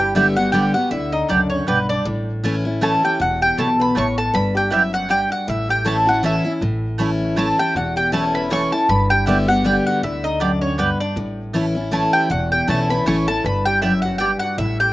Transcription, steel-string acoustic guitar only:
0.00 0.51 G2 medium
0.15 0.36 D3 medium
0.15 0.36 G3 medium
0.15 0.36 B3 medium
0.15 0.35 G4 medium
0.36 0.53 B3 medium
0.36 0.53 G4 medium
0.53 0.73 D3 medium
0.53 0.74 G3 medium
0.53 0.74 B3 medium
0.53 0.73 G4 medium
0.74 0.92 B3 soft
0.74 0.91 G4 medium
0.91 1.64 D3 medium
1.29 1.66 F#2 medium
1.68 2.04 G2 medium
2.05 2.78 A2 medium
2.44 2.64 E3 medium
2.44 2.64 A3 medium
2.44 2.65 C#4 medium
2.44 2.64 E4 loud
2.65 2.81 C#4 medium
2.65 2.81 E4 medium
2.81 3.02 E3 medium
2.81 3.02 A3 medium
2.81 3.02 C#4 medium
2.81 3.02 E4 medium
3.03 3.20 C#4 soft
3.03 3.19 E4 medium
3.20 3.92 E2 medium
3.58 3.94 B2 medium
3.97 4.33 A2 medium
4.34 4.72 G2 medium
4.72 5.08 F#2 medium
5.10 5.46 G2 medium
5.48 6.20 A2 medium
5.85 6.05 E3 medium
5.85 6.06 A3 medium
5.85 6.06 C#4 medium
5.85 6.06 E4 loud
6.07 6.23 C#4 medium
6.07 6.23 E4 medium
6.23 6.43 E3 medium
6.23 6.44 A3 medium
6.23 6.44 C#4 medium
6.23 6.43 E4 medium
6.44 6.62 C#4 soft
6.44 6.61 E4 medium
6.62 7.34 A2 medium
6.99 7.35 E3 medium
6.99 7.36 A3 medium
6.99 7.36 C#4 medium
6.99 7.36 E4 medium
7.37 7.57 E3 medium
7.37 7.57 A3 medium
7.37 7.58 C#4 medium
7.37 7.56 E4 loud
7.57 7.75 C#4 soft
7.57 7.74 E4 medium
7.76 8.48 E2 medium
8.12 8.49 E3 medium
8.12 8.50 A3 loud
8.12 8.50 C#4 medium
8.12 8.50 E4 loud
8.50 8.71 E3 medium
8.50 8.71 A3 medium
8.50 8.71 C#4 medium
8.50 8.71 E4 medium
8.72 8.89 C#4 soft
8.72 8.89 E4 medium
8.89 9.62 G2 medium
9.27 9.47 D3 medium
9.27 9.48 G3 medium
9.27 9.48 B3 medium
9.27 9.46 G4 loud
9.48 9.64 B3 medium
9.48 9.64 G4 medium
9.64 10.01 D3 medium
9.64 10.01 G3 medium
9.64 10.02 B3 loud
9.64 10.02 G4 medium
10.03 10.76 D3 medium
10.41 10.77 F#2 medium
10.79 11.15 G2 medium
11.17 11.89 A2 medium
11.54 11.74 E3 medium
11.54 11.75 A3 medium
11.54 11.75 C#4 medium
11.54 11.74 E4 loud
11.75 11.92 C#4 soft
11.75 11.92 E4 medium
11.91 12.28 E3 medium
11.91 12.29 A3 medium
11.91 12.29 C#4 loud
11.91 12.29 E4 loud
12.30 13.03 E2 medium
12.68 12.88 E3 medium
12.68 12.89 A3 medium
12.68 12.89 C#4 medium
12.68 12.88 E4 loud
12.89 13.06 C#4 medium
12.89 13.06 E4 medium
13.06 13.26 E3 medium
13.06 13.27 A3 medium
13.06 13.27 C#4 medium
13.06 13.27 E4 loud
13.28 13.45 C#4 medium
13.28 13.44 E4 medium
13.46 13.83 G2 medium
13.83 14.19 F#2 medium
14.20 14.56 G2 medium
14.58 14.92 A2 medium

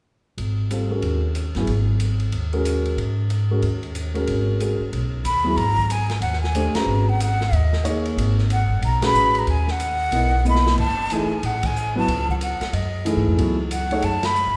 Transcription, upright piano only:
0.70 0.89 G3 soft
0.70 0.89 C4 soft
0.70 0.89 F4 soft
0.70 0.89 A4 medium
0.90 1.19 G#3 soft
0.90 1.19 C#4 soft
0.90 1.19 F#4 soft
0.90 1.20 A#4 soft
1.56 1.67 F#3 medium
1.56 1.67 B3 soft
1.56 1.68 E4 soft
1.56 1.68 G#4 medium
2.53 2.96 G#3 medium
2.53 2.96 C#4 medium
2.53 2.96 F#4 medium
2.53 2.96 A#4 medium
3.51 3.62 G#3 medium
3.51 3.62 C#4 soft
3.51 3.62 F#4 medium
3.51 3.62 A#4 medium
4.14 4.57 G#3 medium
4.14 4.57 C#4 medium
4.14 4.58 F#4 soft
4.14 4.58 A#4 medium
4.60 4.78 G#3 medium
4.60 4.79 C#4 soft
4.60 4.79 F#4 soft
4.60 4.79 A#4 medium
5.44 5.56 F#3 medium
5.44 5.56 B3 soft
5.44 5.56 E4 medium
5.44 5.57 G#4 medium
6.55 6.73 A3 medium
6.55 6.73 D4 medium
6.55 6.73 G4 soft
6.55 6.73 C5 medium
6.75 7.04 G#3 medium
6.75 7.04 C#4 soft
6.75 7.04 F#4 soft
6.75 7.05 B4 medium
7.84 8.33 A#3 medium
7.84 8.33 D#4 medium
7.84 8.34 G#4 medium
7.84 8.34 C#5 medium
9.02 9.45 G#3 medium
9.02 9.45 C#4 medium
9.02 9.45 F#4 medium
9.02 9.45 B4 medium
10.12 10.31 B3 soft
10.12 10.31 E4 soft
10.12 10.31 A#4 soft
10.12 10.32 D#5 medium
10.45 10.78 A#3 medium
10.45 10.78 B3 medium
10.45 10.78 E4 soft
10.45 10.78 D#5 medium
11.12 11.29 E3 medium
11.12 11.29 A3 medium
11.12 11.30 D#4 medium
11.12 11.30 G#4 medium
11.95 12.07 F#3 medium
11.95 12.07 B3 medium
11.95 12.08 E4 medium
11.95 12.08 B4 medium
13.05 13.54 E3 medium
13.05 13.55 A3 medium
13.05 13.55 D#4 medium
13.05 13.55 G#4 medium
13.37 13.56 F#3 soft
13.37 13.56 B3 soft
13.37 13.56 E4 soft
13.37 13.56 A4 medium
13.91 14.02 A3 medium
13.91 14.02 D#4 medium
13.91 14.03 G#4 medium
13.91 14.03 C#5 medium

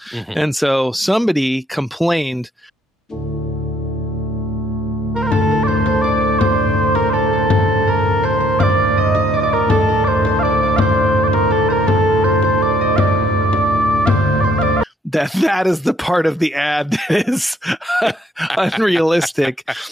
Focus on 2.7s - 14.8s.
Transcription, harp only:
5.16 5.39 A#4 medium
5.32 5.57 A4 medium
5.51 6.95 A#4 medium
5.68 5.86 C5 medium
5.86 6.40 C5 medium
6.04 7.88 D5 medium
6.41 8.23 C5 medium
6.96 7.20 A#4 medium
7.14 7.33 A4 medium
7.33 7.93 A4 medium
7.87 9.52 A#4 medium
8.23 8.40 C5 medium
8.40 10.07 C5 medium
8.60 9.03 D5 medium
8.97 9.15 D#5 medium
9.15 9.40 D#5 medium
9.34 9.43 D5 medium
9.43 10.44 D5 medium
9.53 9.77 A#4 medium
9.71 9.95 A4 medium
9.89 11.56 A#4 medium
10.07 10.26 C5 medium
10.27 10.81 C5 medium
10.45 10.63 D5 medium
10.63 12.48 D5 medium
10.82 12.24 C5 medium
11.50 11.76 A4 medium
11.70 11.93 A#4 medium
11.87 14.06 A4 medium
12.24 12.44 C5 medium
12.44 14.08 C5 medium
12.62 12.87 D5 medium
12.81 13.04 D#5 medium
12.98 14.62 D5 medium
14.09 14.44 C5 medium
14.44 14.83 C5 medium
14.62 14.83 D5 medium

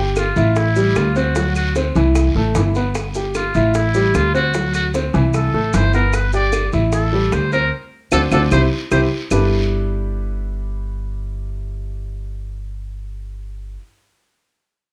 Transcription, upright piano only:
0.00 0.29 G4 medium
0.00 0.30 G5 medium
0.37 0.69 E4 medium
0.37 0.69 E5 medium
0.76 1.09 G3 medium
0.76 1.09 G4 medium
1.16 1.32 C4 medium
1.16 1.33 C5 medium
1.37 1.69 F#3 medium
1.37 1.69 F#4 medium
1.76 1.92 C4 medium
1.76 1.92 C5 medium
1.96 2.29 E3 medium
1.96 2.29 E4 medium
2.36 2.52 A3 medium
2.36 2.52 A4 medium
2.56 2.72 E3 medium
2.56 2.72 E4 medium
2.76 3.08 B3 medium
2.76 3.08 B4 medium
3.16 3.48 G4 medium
3.16 3.48 G5 medium
3.55 3.88 E4 medium
3.55 3.88 E5 medium
3.95 4.27 G3 medium
3.95 4.27 G4 medium
4.34 4.50 C4 medium
4.34 4.51 C5 medium
4.54 4.87 F#3 medium
4.54 4.87 F#4 medium
4.94 5.10 C4 medium
4.94 5.11 C5 medium
5.14 5.47 E3 medium
5.14 5.47 E4 medium
5.54 5.70 A3 medium
5.54 5.70 A4 medium
5.74 5.90 E3 medium
5.74 5.90 E4 medium
5.94 6.26 B3 medium
5.94 6.27 B4 medium
6.34 6.66 G4 medium
6.34 6.66 G5 medium
6.73 7.06 E4 medium
6.73 7.06 E5 medium
7.13 7.45 G3 medium
7.13 7.46 G4 medium
7.53 7.69 C4 medium
7.53 7.69 C5 medium
8.12 8.25 C4 medium
8.12 8.25 D4 medium
8.12 8.25 F#4 medium
8.32 8.45 C4 medium
8.32 8.45 D4 medium
8.32 8.45 F#4 medium
8.52 8.64 C4 medium
8.52 8.64 E4 medium
8.52 8.64 G4 medium
8.91 9.04 C4 medium
8.91 9.04 E4 medium
8.91 9.04 G4 medium
9.31 13.76 G3 medium
9.31 13.76 D4 medium
9.31 13.76 E4 medium
9.31 13.76 G4 medium
9.31 13.77 A4 medium
9.31 13.77 B4 medium

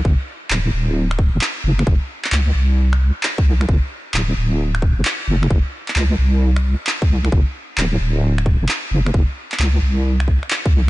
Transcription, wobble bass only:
0.05 0.17 G1 medium
0.51 0.70 D1 medium
0.73 1.29 D1 medium
1.34 1.40 F#1 medium
1.64 1.84 F#1 medium
1.87 1.99 F#1 loud
2.32 2.52 C#2 medium
2.55 3.11 C2 medium
3.46 3.66 C2 medium
3.69 3.81 G1 loud
4.14 4.34 D1 medium
4.37 4.93 D1 medium
4.97 5.04 F#1 medium
5.28 5.48 F#1 medium
5.50 5.63 F#1 loud
5.96 6.16 C#2 medium
6.19 6.75 C2 medium
7.10 7.29 C2 medium
7.32 7.45 G1 loud
7.78 7.98 D1 medium
8.00 8.56 D1 medium
8.61 8.67 F#1 medium
8.91 9.11 F#1 medium
9.14 9.26 F#1 loud
9.60 9.79 C#2 medium
9.82 10.38 C2 medium
10.73 10.90 C2 medium

